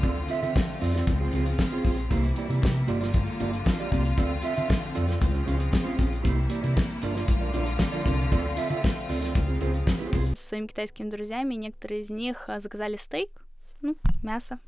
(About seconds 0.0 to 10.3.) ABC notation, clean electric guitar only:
X:1
M:4/4
L:1/16
Q:1/4=116
K:Dm
V:1 name="Clean electric guitar"
[CFAd] z [CFAe] [CFAe] z2 [CFAd] [CFAd] z [CF_Ac] [CFAc] z2 [CFAc] [CFAc] z | [B,EGc] z [B,EGd] [B,EGd] z2 [B,FGd] [B,FGd] z2 [B,FGd] z2 [B,FGd] [B,FGd] z | [CFAd] z [CFAe] [CFAe] z2 [CFAd] [CFAd] z [_A,_DFc] [A,DFc] z2 [A,DFc] [A,DFc] z | [B,EGc] z [B,EGd] [B,EGd] z2 [DFBd] [DFBd] z [DFBd] [DFBd] z2 [DFBd] [DFBd] z |
[CFAd] z [CFAe] [CFAe] z2 [CFAd] [CFAd] z [CF_Ac] [CFAc] z2 [CFAc] [CFAc] z |]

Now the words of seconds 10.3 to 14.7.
со своими китайскими друзьями, и некоторые из них э, заказали стейк, ну, мясо,